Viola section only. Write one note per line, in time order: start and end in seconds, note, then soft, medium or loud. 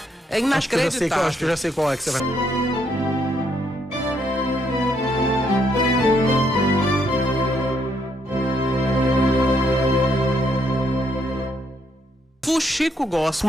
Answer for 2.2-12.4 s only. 2.20 2.32 A3 medium
2.20 2.83 F4 medium
2.35 2.87 B3 medium
2.87 3.40 C4 medium
2.87 3.40 E4 medium
3.40 3.73 B3 medium
3.40 3.72 D4 soft
3.93 4.94 C4 medium
3.93 4.94 E4 medium
4.98 5.48 C4 medium
4.98 5.50 F4 medium
5.49 5.57 C4 medium
5.49 6.01 E4 medium
5.75 5.83 B3 medium
6.02 6.53 A3 medium
6.02 6.53 D4 medium
6.54 7.08 G3 medium
6.54 7.09 F4 medium
7.09 8.03 G3 medium
7.09 8.05 E4 medium
8.29 11.41 G3 medium
8.29 11.41 E4 medium